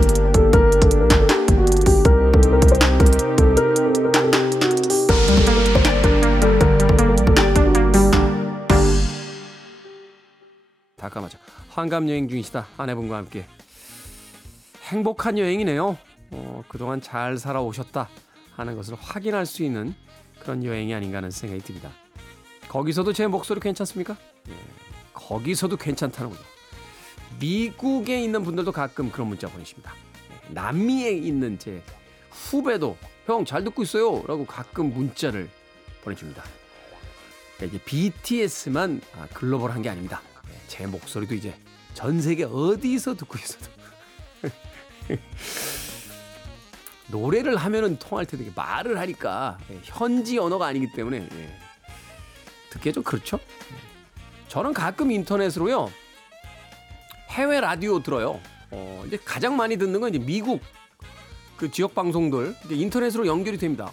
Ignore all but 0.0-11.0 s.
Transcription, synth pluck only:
0, 0, Header, 1, 2, 480
1, 0, Start_track
1, 0, Key_signature, -2, "minor"
1, 0, Tempo, 379747
1, 672, Time_signature, 4, 2, 24, 8
1, 13867, End_track
2, 0, Start_track
2, 0, Title_t, "Synth pluck"
2, 0, Program_c, 0, 84
2, 6439, Note_on_c, 0, 50, 98
2, 6678, Note_on_c, 0, 55, 77
2, 6916, Note_on_c, 0, 58, 98
2, 7396, Note_on_c, 0, 74, 109
2, 7636, Note_off_c, 0, 50, 0
2, 7639, Note_on_c, 0, 62, 83
2, 7851, Note_off_c, 0, 58, 0
2, 7866, Note_on_c, 0, 58, 94
2, 7875, Note_off_c, 0, 55, 0
2, 8115, Note_on_c, 0, 55, 89
2, 8353, Note_on_c, 0, 50, 99
2, 8571, Note_off_c, 0, 55, 0
2, 8586, Note_on_c, 0, 55, 84
2, 8594, Note_off_c, 0, 74, 0
2, 8815, Note_off_c, 0, 58, 0
2, 8831, Note_on_c, 0, 58, 89
2, 8835, Note_off_c, 0, 62, 0
2, 9315, Note_on_c, 0, 74, 97
2, 9550, Note_on_c, 0, 62, 87
2, 9553, Note_off_c, 0, 50, 0
2, 9777, Note_off_c, 0, 58, 0
2, 9789, Note_off_c, 0, 55, 0
2, 9792, Note_on_c, 0, 58, 88
2, 10037, Note_on_c, 0, 55, 83
2, 10255, Note_off_c, 0, 55, 0
2, 10255, Note_off_c, 0, 58, 0
2, 10256, Note_off_c, 0, 62, 0
2, 10271, Note_on_c, 0, 50, 89
2, 10271, Note_on_c, 0, 55, 82
2, 10271, Note_on_c, 0, 58, 80
2, 10271, Note_on_c, 0, 62, 97
2, 10273, Note_off_c, 0, 74, 0
2, 10405, Note_off_c, 0, 50, 0
2, 10405, Note_off_c, 0, 55, 0
2, 10405, Note_off_c, 0, 58, 0
2, 10405, Note_off_c, 0, 62, 0
2, 10991, Note_on_c, 0, 50, 86
2, 10991, Note_on_c, 0, 58, 81
2, 10991, Note_on_c, 0, 62, 99
2, 10992, Note_on_c, 0, 55, 77
2, 11215, Note_off_c, 0, 50, 0
2, 11215, Note_off_c, 0, 55, 0
2, 11215, Note_off_c, 0, 58, 0
2, 11215, Note_off_c, 0, 62, 0
2, 13867, End_track
0, 0, End_of_file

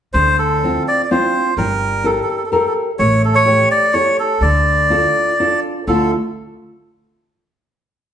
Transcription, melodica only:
0, 0, Header, 1, 2, 480
1, 0, Start_track
1, 0, Key_signature, -1, "minor"
1, 0, Tempo, 478469
1, 139, Time_signature, 3, 2, 24, 8
1, 8159, End_track
2, 0, Start_track
2, 0, Title_t, "Melodica"
2, 0, Program_c, 0, 22
2, 135, Note_on_c, 0, 72, 75
2, 372, Note_off_c, 0, 72, 0
2, 389, Note_on_c, 0, 69, 64
2, 835, Note_off_c, 0, 69, 0
2, 883, Note_on_c, 0, 74, 80
2, 1024, Note_off_c, 0, 74, 0
2, 1045, Note_on_c, 0, 74, 55
2, 1103, Note_off_c, 0, 74, 0
2, 1113, Note_on_c, 0, 72, 66
2, 1549, Note_off_c, 0, 72, 0
2, 1580, Note_on_c, 0, 70, 77
2, 2064, Note_on_c, 0, 69, 59
2, 2068, Note_off_c, 0, 70, 0
2, 2117, Note_off_c, 0, 69, 0
2, 2132, Note_on_c, 0, 69, 40
2, 2205, Note_off_c, 0, 69, 0
2, 2234, Note_on_c, 0, 69, 48
2, 2297, Note_off_c, 0, 69, 0
2, 2314, Note_on_c, 0, 69, 35
2, 2367, Note_off_c, 0, 69, 0
2, 2382, Note_on_c, 0, 69, 35
2, 2438, Note_off_c, 0, 69, 0
2, 2465, Note_on_c, 0, 69, 36
2, 2515, Note_off_c, 0, 69, 0
2, 2534, Note_on_c, 0, 69, 43
2, 2590, Note_off_c, 0, 69, 0
2, 2611, Note_on_c, 0, 69, 35
2, 2666, Note_off_c, 0, 69, 0
2, 2681, Note_on_c, 0, 69, 44
2, 2744, Note_off_c, 0, 69, 0
2, 2997, Note_on_c, 0, 73, 82
2, 3233, Note_off_c, 0, 73, 0
2, 3259, Note_on_c, 0, 69, 62
2, 3359, Note_on_c, 0, 73, 96
2, 3360, Note_off_c, 0, 69, 0
2, 3701, Note_off_c, 0, 73, 0
2, 3724, Note_on_c, 0, 74, 81
2, 3940, Note_on_c, 0, 73, 80
2, 3959, Note_off_c, 0, 74, 0
2, 4183, Note_off_c, 0, 73, 0
2, 4208, Note_on_c, 0, 69, 68
2, 4431, Note_on_c, 0, 74, 69
2, 4441, Note_off_c, 0, 69, 0
2, 5620, Note_off_c, 0, 74, 0
2, 5898, Note_on_c, 0, 69, 67
2, 6133, Note_off_c, 0, 69, 0
2, 8159, End_track
0, 0, End_of_file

